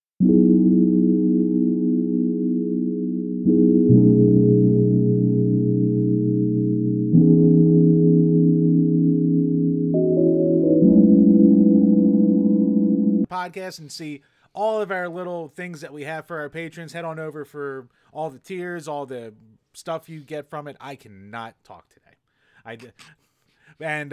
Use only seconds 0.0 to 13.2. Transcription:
0.20 F#3 B3
0.25 D#4 E4
0.29 G#4
3.45 F#3 B3 D#4 E4
3.50 G#4
3.89 B2 F#3 A3
3.94 C#4 D#4 G#4
7.13 E3 B3
7.17 C#4 D#4
7.21 G#4
9.94 F#4 D#5
10.17 E4 C#5
10.63 D#4 B4
10.82 F#3 A3
10.86 C#4 E4
10.91 G#3

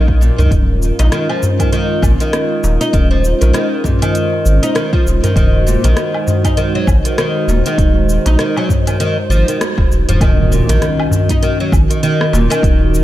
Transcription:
Already playing: A#1 D#3 F#3 C#4 D#4 A#4 F5
0.08 kick
0.21 A#2, cabasa
0.38 C#2 D#3, darbuka dum, cabasa
0.51 D#1 G#3 C#4 F4, kick, closed hi-hat, cabasa
0.82 cabasa
0.99 A#1 D#4, closed hi-hat, darbuka ka, darbuka tek, cabasa
1.12 D#3, cross-stick, closed hi-hat, cabasa
1.29 F3, low woodblock
1.43 darbuka dum, cabasa
1.60 D#3, kick, closed hi-hat, cabasa, low woodblock
1.72 D#3, closed hi-hat, cabasa
2.02 G#1 A#2, kick, cabasa, low woodblock
2.20 D#3, closed hi-hat, cabasa
2.33 cross-stick, closed hi-hat, cabasa
2.64 D#1, darbuka tek, cabasa
2.81 D#4, closed hi-hat, cabasa
2.93 D#1 D#3 C5, kick, closed hi-hat, cabasa
3.11 F3, darbuka ka
3.24 cabasa
3.41 A#1 D#3, closed hi-hat, darbuka tek, cabasa
3.53 D#3, cross-stick, closed hi-hat, cabasa
3.84 A#2, kick, darbuka ka, darbuka dum, cabasa
4.02 D#3, closed hi-hat, cabasa, low woodblock
4.15 closed hi-hat, cabasa
4.32 darbuka tek
4.46 G#1, cabasa
4.63 D#4, closed hi-hat, cabasa
4.75 D#3, cross-stick, closed hi-hat, cabasa
4.93 F3, kick
5.06 D#1, cabasa
5.23 D#3, closed hi-hat, darbuka dum, cabasa
5.35 D#1 D#3 G#3 D#4 F#4, kick, closed hi-hat, cabasa
5.67 A#2, cabasa
5.84 A#1 D#3, closed hi-hat, darbuka ka, darbuka tek, cabasa
5.97 cross-stick, closed hi-hat, cabasa
6.14 low woodblock
6.28 darbuka dum, cabasa
6.44 D#4, kick, closed hi-hat, cabasa, low woodblock
6.57 D#3, closed hi-hat, cabasa
6.75 F#3
6.87 G#1, kick, cabasa, low woodblock
7.05 D#3, closed hi-hat, cabasa
7.18 D#3, cross-stick, closed hi-hat, cabasa
7.48 D#1 A#2, darbuka tek, cabasa
7.66 D#3, closed hi-hat, cabasa
7.78 D#1, kick, closed hi-hat, cabasa
7.96 darbuka ka
8.09 cabasa
8.26 A#1 D#4, closed hi-hat, darbuka ka, darbuka tek, cabasa
8.39 D#3, cross-stick, closed hi-hat, cabasa
8.56 F#3, darbuka tek, low woodblock
8.69 kick, darbuka ka, darbuka dum, cabasa
8.87 D#3, closed hi-hat, darbuka ka, cabasa, low woodblock
9.00 D#3, closed hi-hat, cabasa
9.17 darbuka tek
9.30 G#1 F3, cabasa
9.48 D#3, closed hi-hat, cabasa
9.61 cross-stick, closed hi-hat, cabasa
9.78 D#1, kick, cross-stick
9.91 D#1, cabasa
10.09 D#1 F3, closed hi-hat, darbuka dum, cabasa
10.20 D#1 D#3 C#4 F#4 A#4, kick, closed hi-hat, impact, cabasa, low woodblock
10.52 A#2, cabasa
10.69 A#1 D#3, closed hi-hat, darbuka ka, darbuka tek, cabasa
10.82 cross-stick, closed hi-hat, cabasa
11.00 low woodblock
11.11 darbuka dum, cabasa
11.29 D#4, kick, closed hi-hat, cabasa
11.43 D#3, closed hi-hat, cabasa
11.60 F#3
11.72 G#1, kick, cabasa, low woodblock
11.90 D#3, closed hi-hat, cabasa
12.03 D#3, closed hi-hat, cabasa
12.21 cross-stick
12.33 D#1 A#2, darbuka tek, cabasa
12.50 D#3, closed hi-hat, cabasa, low woodblock
12.63 D#1, kick, closed hi-hat, cabasa
12.81 darbuka ka
12.95 cabasa

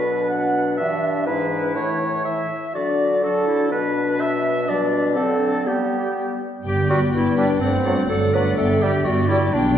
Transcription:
Already playing: B2 F#3 D4 B4
0.30 F#5
0.77 G2 E3 E5
1.27 G#2 E3 D4 E4 B4
1.75 A2 E3 E4 C#5
2.25 E3 E4 E5
2.74 D3 F#3 D4 F#4 D5
3.23 F#3 D4 F#4 A4
3.47 E4
3.71 B2 F#3 D4 B4
4.21 E5
4.67 B2 G3 D4 D5
5.15 D3 F#3 C4 A4
5.65 G3 B3 G4
6.65 G1 G2 G3 B3 G4 D5 G5
6.89 G3 B3 F#4 B4 D5 G5
7.13 G1 G2 B3 E4 B4 D5 G5
7.37 G3 B3 D4 B4 D5 G5
7.60 G1 G2 F#3 A3 C4 D4 C5 D5 F#5
7.85 F#3 A3 D5 F#5
8.09 G1 G2 A3 A4 D5 F#5
8.34 F#3 A3 B4 D5 F#5
8.57 G1 G2 G3 B3 A4 D5 E5 G5
8.81 G3 B3 G4 D5 G5
9.05 G1 G2 B3 F#4 D5 G5
9.28 G3 B3 E4 D5 G5
9.53 B1 B2 B3 D4 D5 G5

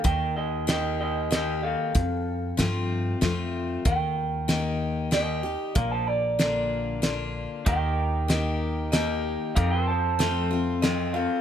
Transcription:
0.04 D#2 D#3 A#4 G5, kick, closed hi-hat
0.36 G4 D#5
0.67 D#3 A#3 D#4 G4 D#5, snare, closed hi-hat
1.01 G4 D#5
1.31 D#3 A#3 D#4 G4 D#5, snare, closed hi-hat
1.63 A4 F5
1.95 F2, kick, closed hi-hat
2.57 G2 F3 A3 C4 F4, snare, closed hi-hat
3.21 F2 F3 A3 C4 F4, snare, closed hi-hat
3.85 D#2 D#3 A#4 G5, kick, closed hi-hat
4.48 D#3 A#3 D#4 G4, snare, closed hi-hat
5.11 D#3 A#3 D#4 G4 D#5, snare, closed hi-hat
5.43 D#4 G4
5.75 A#1 A#2 A#4 F5, kick, closed hi-hat
5.91 C5 A5
6.07 D5 A#5
6.39 D3 A#3 D4 F4, snare, closed hi-hat
7.02 D3 A#3 D4 F4, snare, closed hi-hat
7.66 D#2 D#3 D#4 G4 A#4 G5, kick, closed hi-hat
8.28 D#3 A#3 D#4 G4, snare, closed hi-hat
8.92 D#3 A#3 D#4 G4 D#5, snare, closed hi-hat
9.55 F2 D#4 G4 A4 A#4 F5, kick, closed hi-hat
9.71 A#4 G5
9.81 F4 A4 C5
9.87 C5 A5
10.19 F3 A3 C4 F4, snare, closed hi-hat
10.51 C4 F4
10.82 F3 A3 C4 F4 A4 D#5, snare, closed hi-hat
11.13 C4 F4 A4 F5

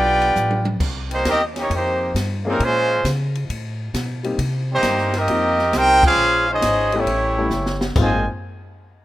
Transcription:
Already playing: B1 B3 D4 F4 G4 B4 D5 G5
0.22 ride
0.36 A1, hi-hat pedal, high tom
0.51 high tom
0.65 high tom
0.80 C2, kick, crash
1.09 D#3 G3 A#3 C4 D#4 C5, ride
1.13 G4
1.24 D#2 G3 A#3 D#4 G4 A#4, kick, snare, hi-hat pedal, ride
1.28 C4 D#5
1.54 C#4, snare, ride
1.59 A#3 D#4 G4 C#5
1.70 F2 C3 D#3 C4 G4, kick, ride
1.74 A#3 D#4 C5
2.15 G2, kick, snare, hi-hat pedal, ride
2.44 C3 D#3 A#3 C4 C#4 F4 G#4
2.48 G3 D#4 A#4
2.59 A#2 F3 G#3 C#4 C5, kick, ride
2.63 G#3 C#4 F4
3.04 C#3, kick, snare, hi-hat pedal, ride
3.35 ride
3.49 A2, kick, ride
3.94 B2, kick, snare, hi-hat pedal, ride
4.23 G3 A#3 C4 D#4 G4, ride
4.38 C3, kick, ride
4.71 D#3 G3 A#3 C4 D#4 G4 C5
4.83 G2, kick, snare, hi-hat pedal, ride
4.98 snare
5.13 A#3 C4 D#4 G4 A#4, snare, ride
5.17 D#5
5.28 F2 G3 A#3 C4 D#4 F4, kick, ride
5.59 snare
5.73 C2 C4 D#4 G4 A#4 C5 G5, kick, snare, hi-hat pedal, ride
6.03 G#3 C#4 F4 G#4 C5 F5, kick, crash
6.16 A#1
6.48 F3 G#3 C#4 D#4 C5 D#5
6.53 G#4
6.62 G#1, kick, snare, hi-hat pedal, ride
6.92 E3 G3 A3 B3 C#4 E4, ride
6.97 A3 E4 G4 C#5
7.06 A1, kick, ride
7.37 G3 A3 B3 C#4 E4
7.50 F#1, snare, hi-hat pedal
7.66 snare
7.81 snare
7.96 G#1 G#2 D#3 F3 G#3 A#3 C4 D#4 F4 C5 D#5 G#5, kick, floor tom, china

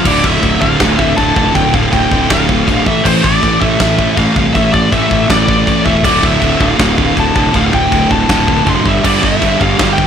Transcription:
0.05 D1 D2 A2 D3 D5, kick, crash, china
0.24 D1 D2 A2 D3 E5, kick
0.41 D1 D2 A2 D3, kick, china
0.61 D1 D2 A2 D3 F5, kick
0.80 D1 D2 A2 D3, kick, snare, china
0.99 D2 A2 D3 E5, kick
1.17 D1 D2 A2 D3 A5, kick, china
1.36 F1 D2 A2 D3, kick
1.54 D1 D2 A2 D3 G5, kick, china
1.74 D2 A2 D3 F5, kick
1.92 D1 D2 A2 D3 G5, kick, china
2.11 D1 D2 A2 D3, kick
2.30 D1 D2 A2 D3 F5, kick, snare, china
2.49 D2 A2 D3, kick
2.67 D1 D2 A2 D3, kick, china
2.86 A1 A2 E3 A3 E5, kick
3.04 A1 A2 E3 A3 C5, kick, crash, china
3.23 A1 A2 E3 A3 D5, kick
3.43 A1 A2 E3 A3, kick, china
3.53 D5
3.61 A1 A2 E3 A3 E5, kick
3.80 A1 A2 E3 A3, kick, snare, china
3.99 A2 E3 A3, kick
4.17 A1 A2 E3 A3 F5, kick, china
4.36 C2 A2 E3 A3, kick
4.54 A1 A2 E3 A3 E5, kick, china
4.73 A2 E3 A3 D5, kick
4.92 A1 A2 E3 A3 E5, kick, china
5.10 A1 A2 E3 A3, kick
5.28 A1 A2 E3 A3 D5, kick, snare, china
5.48 A2 E3 A3, kick
5.67 A1 A2 E3 A3, kick, china
5.86 E1 A2 E3 A3 E5, kick
6.04 D1 D2 A2 D3 D5, kick, crash, china
6.23 D1 D2 A2 D3 E5, kick
6.40 D1 D2 A2 D3, kick, china
6.59 D1 D2 A2 D3 F5, kick
6.78 D1 D2 A2 D3, kick, snare, china
6.98 D2 A2 D3, kick
7.15 D1 D2 A2 D3, kick, china
7.19 A5
7.34 F1 D2 A2 D3 A5, kick
7.51 D1 D2 A2 D3, kick, china
7.56 F5
7.66 F5
7.71 D2 A2 D3 G5, kick
7.90 D1 D2 A2 D3, kick, china
8.10 D1 D2 A2 D3 A5, kick
8.28 D1 D2 A2 D3, kick, snare, china
8.48 D2 A2 D3, kick
8.65 F#1 D2 A2 D3 C6, kick, china
8.85 G1 G2 D3 G3 E5, kick
9.04 G1 G2 D3 G3 D5, kick, crash, china
9.22 G1 G2 D3 G3 E5, kick
9.40 G1 G2 D3 G3, kick, china
9.61 G1 G2 D3 G3 F5, kick
9.77 G1 G2 D3 G3, kick, snare, china
9.93 G5
9.97 G2 D3 G3, kick

